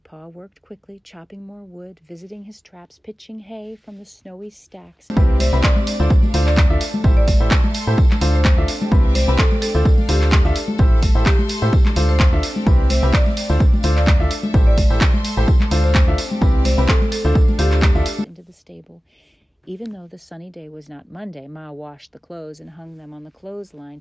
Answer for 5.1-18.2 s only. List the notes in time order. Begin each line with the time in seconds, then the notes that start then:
Already playing: C4 D4 G4 A4
5.17 C2 C4 E4 G4 B4, kick, tambourine
5.36 D5 E5, high conga
5.40 C5, open hi-hat, tambourine
5.53 C2 C4 E4 G4 B4, tambourine
5.64 D5, kick, clap, tambourine
5.76 tambourine, high conga
5.87 D4, open hi-hat, tambourine
6.00 D2 D4 F4 A4 C5, tambourine
6.06 A4, tambourine
6.10 kick
6.23 tambourine, high conga
6.30 F5
6.34 D2 D4 F4 A4 C5, open hi-hat, tambourine
6.47 D5, clap, tambourine
6.57 kick, clap, tambourine, high conga
6.70 D2 D4 F4 A4 E5
6.81 open hi-hat, tambourine
6.94 tambourine, high conga
6.99 E5
7.04 A1 E4 G4 A4 C5, kick, tambourine
7.17 D5
7.27 C6, kick, open hi-hat, tambourine, high conga
7.40 A1 E4 G4 A4 C5, tambourine
7.51 kick, clap, tambourine
7.64 tambourine, high conga
7.74 open hi-hat, tambourine
7.87 A2 E4 G4 A4 C5, tambourine
7.98 D4, kick, tambourine
8.11 clap, tambourine, high conga
8.21 D2 D4 F4 A4 C5, open hi-hat, tambourine
8.26 F5
8.34 C5, tambourine
8.45 kick, clap, tambourine, high conga
8.58 D2 D4 F4 A4 E5
8.68 C4, open hi-hat, tambourine
8.78 G4, tambourine, high conga
8.91 C2 C4 E4 G4 B4, kick, tambourine
9.01 E5
9.11 D5
9.15 C5, open hi-hat, tambourine, high conga
9.28 C2 C4 E4 G4 B4, tambourine
9.38 A4, kick, clap, tambourine
9.51 tambourine, high conga
9.62 D4 A4, open hi-hat, tambourine
9.75 D2 D4 F4 A4 C5, tambourine
9.85 F5, kick, tambourine
9.98 tambourine, high conga
10.09 D2 D4 F4 G4 A4 C5, open hi-hat, tambourine
10.22 G4, clap, tambourine
10.32 kick, clap, tambourine, high conga
10.45 D2 D4 F4 A4 E5, tambourine
10.56 open hi-hat, tambourine
10.68 tambourine, high conga
10.78 A1 E4 G4 A4 C5 E5, kick, tambourine
11.02 kick, open hi-hat, tambourine, high conga
11.09 C6
11.15 A1 E4 G4 A4 C5, tambourine
11.26 G4, kick, clap, tambourine
11.39 tambourine, high conga
11.49 open hi-hat, tambourine
11.62 A2 E4 G4 A4 C5, tambourine
11.73 D4, kick, tambourine
11.85 clap, tambourine, high conga
11.96 D2 D4 F4 A4 C5, open hi-hat, tambourine
12.05 C5 F5, tambourine
12.19 kick, clap, tambourine, high conga
12.32 D2 D4 F4 A4 E5
12.43 C4, open hi-hat, tambourine
12.49 G4
12.56 tambourine, high conga
12.67 C2 C4 E4 G4 B4, kick, tambourine
12.78 D5
12.86 E5, high conga
12.90 C5, open hi-hat, tambourine
13.03 C2 C4 E4 G4 B4, tambourine
13.13 D5, kick, clap, tambourine
13.26 tambourine, high conga
13.37 D4, open hi-hat, tambourine
13.49 D2 D4 F4 A4 C5, tambourine
13.59 A4, kick, tambourine
13.73 tambourine, high conga
13.80 F5, tambourine
13.84 D2 D4 F4 A4 C5, open hi-hat
13.96 D5, clap, tambourine
14.07 kick, clap, tambourine, high conga
14.20 D2 D4 F4 A4 E5
14.31 open hi-hat, tambourine
14.40 E5, tambourine, high conga
14.54 A1 E4 G4 A4 C5, kick, tambourine
14.67 D5
14.77 kick, open hi-hat, tambourine, high conga
14.84 C6
14.90 A1 E4 G4 A4 C5, tambourine
15.01 kick, clap, tambourine
15.14 tambourine, high conga
15.24 open hi-hat, tambourine
15.37 A1 E4 G4 A4 C5, tambourine
15.48 D4, kick, tambourine
15.60 clap, tambourine, high conga
15.71 D2 D4 F4 A4 C5, open hi-hat, tambourine
15.80 C5 F5, tambourine
15.95 kick, clap, tambourine, high conga
16.08 D2 D4 F4 A4 E5
16.18 C4, open hi-hat, tambourine
16.24 G4
16.31 tambourine, high conga
16.39 C2 C4 E4 G4 B4 D5, kick, tambourine
16.61 E5
16.65 C5, open hi-hat, tambourine, high conga
16.78 C2 C4 E4 G4 B4, tambourine
16.88 A4, kick, clap, tambourine
17.02 tambourine, high conga
17.12 D4 A4, open hi-hat, tambourine
17.25 D2 D4 F4 A4 C5, tambourine
17.32 A4 F5, kick, tambourine
17.48 tambourine, high conga
17.59 D2 D4 F4 G4 A4 C5, open hi-hat, tambourine
17.71 clap, tambourine
17.82 kick, clap, tambourine, high conga
17.95 D2 D4 F4 A4 E5, tambourine
18.06 open hi-hat, tambourine
18.19 tambourine, high conga